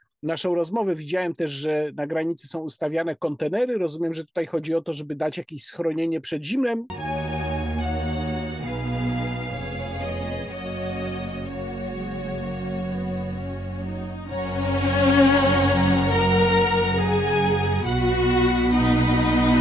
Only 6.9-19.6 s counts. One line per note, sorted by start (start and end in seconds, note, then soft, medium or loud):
6.96 8.60 D#2 medium
6.96 8.61 D#2 medium
6.96 7.74 A#3 medium
6.96 7.74 D#4 medium
6.96 7.75 F#4 soft
6.96 7.75 C#5 medium
6.96 7.77 G#5 medium
7.76 8.62 A#3 soft
7.76 8.62 D#4 soft
7.76 8.63 F#4 soft
7.76 8.63 C#5 soft
7.76 8.65 F#5 medium
8.64 9.54 B1 medium
8.64 9.54 B2 soft
8.64 9.52 B3 medium
8.64 9.52 D#4 medium
8.64 9.51 G#4 soft
8.64 9.52 B4 soft
8.64 10.02 F5 medium
9.52 10.50 F1 medium
9.52 10.50 F2 soft
9.52 10.47 B3 soft
9.52 10.48 C#4 soft
9.52 10.47 G#4 soft
9.52 10.49 C#5 soft
10.01 10.50 D#5 medium
10.49 14.06 F#1 medium
10.49 14.05 F#2 soft
10.49 11.45 A#3 soft
10.49 11.45 C#4 soft
10.49 11.46 F#4 soft
10.49 11.45 C#5 soft
10.49 11.45 D#5 medium
11.46 11.91 A#3 soft
11.46 14.05 F#4 soft
11.46 13.36 C#5 medium
11.46 14.05 C#5 soft
11.95 12.41 G#3 medium
12.41 12.88 A#3 medium
12.87 13.35 B3 medium
13.36 13.83 C#4 soft
13.83 14.29 D#4 medium
14.29 17.83 F#1 medium
14.29 17.82 F#2 medium
14.29 16.07 C#4 loud
14.29 16.08 C#5 loud
14.29 17.82 F#5 medium
14.29 17.82 A#5 medium
16.11 16.99 A#4 loud
16.11 16.99 A#5 loud
16.97 17.85 G#4 loud
16.97 17.86 G#5 loud
17.86 19.60 B1 medium
17.86 19.60 B2 medium
17.86 18.72 F#4 loud
17.86 19.60 F#5 medium
17.86 18.70 F#5 medium
17.86 19.60 B5 medium
18.73 19.60 D#4 loud
18.73 19.60 D#5 medium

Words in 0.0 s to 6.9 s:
naszą rozmowę. Widziałem też, że na granicy są ustawiane kontenery. Rozumiem, że tutaj chodzi o to, żeby dać jakieś schronienie przed zimnem.